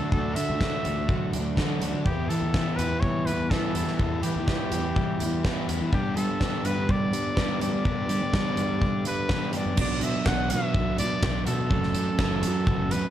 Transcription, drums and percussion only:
0.12 kick
0.36 closed hi-hat
0.61 kick, snare
0.85 closed hi-hat
1.09 kick
1.33 closed hi-hat
1.57 kick, snare
1.82 closed hi-hat
2.06 kick
2.30 closed hi-hat
2.54 kick, snare
2.79 closed hi-hat
3.03 kick
3.27 closed hi-hat
3.51 kick, snare
3.75 closed hi-hat
3.88 snare
3.99 kick
4.23 closed hi-hat
4.48 kick, snare
4.72 closed hi-hat
4.96 kick
5.20 closed hi-hat
5.45 kick, snare
5.69 closed hi-hat
5.93 kick
6.17 closed hi-hat
6.41 kick, snare
6.65 closed hi-hat
6.89 kick
7.13 closed hi-hat
7.37 kick, snare
7.61 closed hi-hat
7.85 kick
8.09 closed hi-hat
8.34 kick, snare
8.57 closed hi-hat
8.82 kick
9.05 closed hi-hat
9.29 kick, snare
9.53 closed hi-hat
9.77 kick, crash
10.01 closed hi-hat
10.26 kick, snare
10.50 closed hi-hat
10.74 kick
10.98 closed hi-hat
11.23 kick, snare
11.47 closed hi-hat
11.71 kick
11.83 snare
11.95 closed hi-hat
12.19 kick, snare
12.43 closed hi-hat
12.67 kick
12.91 closed hi-hat

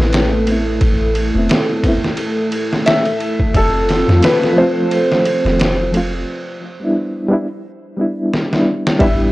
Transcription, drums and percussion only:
0.00 snare
0.13 snare, ride
0.47 ride
0.81 kick, ride
1.15 ride
1.49 snare, ride
1.84 kick, ride
2.04 snare
2.17 ride
2.52 ride
2.73 snare
2.86 snare, ride
3.05 ride
3.20 ride
3.40 kick
3.54 kick, ride
3.89 snare, ride
4.09 snare
4.23 snare, ride
4.43 snare
4.91 ride
5.12 snare
5.25 ride
5.46 snare
5.60 snare, ride
5.94 ride
8.34 snare
8.53 snare
8.87 snare
9.00 kick, ride

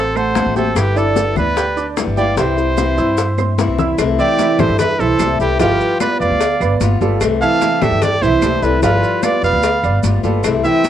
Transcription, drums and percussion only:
0.15 high bongo, high conga, claves, maracas
0.35 high bongo, low bongo, high conga, maracas
0.56 high bongo, high conga, maracas
0.76 high bongo, high conga, claves, maracas
0.96 high conga, maracas
1.16 high bongo, high conga, maracas
1.36 high conga, low conga, claves, maracas
1.56 high bongo, high conga, maracas
1.77 high conga, maracas
1.97 high bongo, low bongo, high conga, claves, maracas
2.17 high conga, maracas
2.37 high bongo, high conga, maracas
2.58 high bongo, high conga, maracas
2.78 high bongo, high conga, claves, maracas
2.98 high conga, maracas
3.18 high bongo, high conga, maracas
3.38 high bongo, high conga, claves, maracas
3.58 high bongo, low bongo, high conga, maracas
3.79 high bongo, low conga, maracas
3.99 cowbell, high conga, claves, maracas
4.19 high conga, maracas
4.39 cowbell, high conga, maracas
4.59 cowbell, high conga, low conga, claves, maracas
4.79 cowbell, high conga, low conga, maracas
5.00 high conga, maracas
5.19 cowbell, high conga, claves, maracas
5.40 maracas
5.59 cowbell, high conga, maracas
5.80 high conga, maracas
6.00 cowbell, high conga, claves, maracas
6.21 high conga, maracas
6.40 cowbell, high conga, maracas
6.61 high conga, claves, maracas
6.81 cowbell, high conga, maracas
7.01 high conga, maracas
7.21 cowbell, high conga, claves, maracas
7.42 high conga, maracas
7.62 cowbell, high conga, maracas
7.82 cowbell, high conga, low conga, claves, maracas
8.02 cowbell, high conga, low conga, maracas
8.22 high conga, maracas
8.42 cowbell, high conga, claves, maracas
8.63 maracas
8.83 cowbell, maracas
9.03 high conga, maracas
9.23 cowbell, high conga, claves, maracas
9.43 high conga, maracas
9.63 cowbell, high conga, maracas
9.83 high conga, claves, maracas
10.03 cowbell, high conga, maracas
10.23 high conga, maracas
10.44 cowbell, high conga, claves, maracas
10.64 high conga, maracas
10.84 cowbell, high conga, maracas

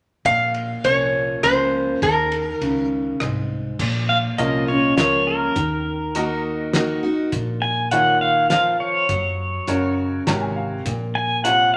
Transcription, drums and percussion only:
0.25 kick, ride
0.54 ride
0.84 ride
1.43 cross-stick, ride
2.02 kick, ride
2.32 ride
2.61 ride
3.20 cross-stick, ride
3.79 kick, crash
4.38 closed hi-hat
4.98 snare, closed hi-hat
5.56 kick, closed hi-hat
6.15 closed hi-hat
6.73 snare, closed hi-hat
7.32 kick, closed hi-hat
7.91 closed hi-hat
8.50 snare, closed hi-hat
9.09 kick, closed hi-hat
9.68 closed hi-hat
10.27 snare, closed hi-hat
10.86 kick, closed hi-hat
11.45 closed hi-hat

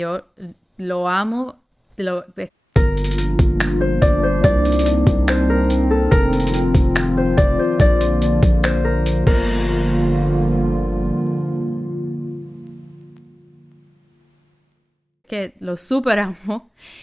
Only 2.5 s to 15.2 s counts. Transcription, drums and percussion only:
2.76 kick, closed hi-hat
2.97 closed hi-hat
3.04 closed hi-hat
3.11 closed hi-hat
3.18 closed hi-hat
3.39 kick, closed hi-hat
3.60 finger snap, closed hi-hat
4.02 kick, closed hi-hat
4.44 kick, closed hi-hat
4.65 closed hi-hat
4.72 closed hi-hat
4.79 closed hi-hat
4.86 closed hi-hat
5.07 kick, closed hi-hat
5.28 finger snap, closed hi-hat
5.70 closed hi-hat
6.12 kick, closed hi-hat
6.33 closed hi-hat
6.40 closed hi-hat
6.47 closed hi-hat
6.54 closed hi-hat
6.75 kick, closed hi-hat
6.96 finger snap, closed hi-hat
7.38 kick, closed hi-hat
7.80 kick, closed hi-hat
8.01 closed hi-hat
8.22 closed hi-hat
8.43 kick, closed hi-hat
8.64 finger snap, closed hi-hat
9.06 closed hi-hat
9.27 kick, crash

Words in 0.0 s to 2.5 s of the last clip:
yo lo amo, es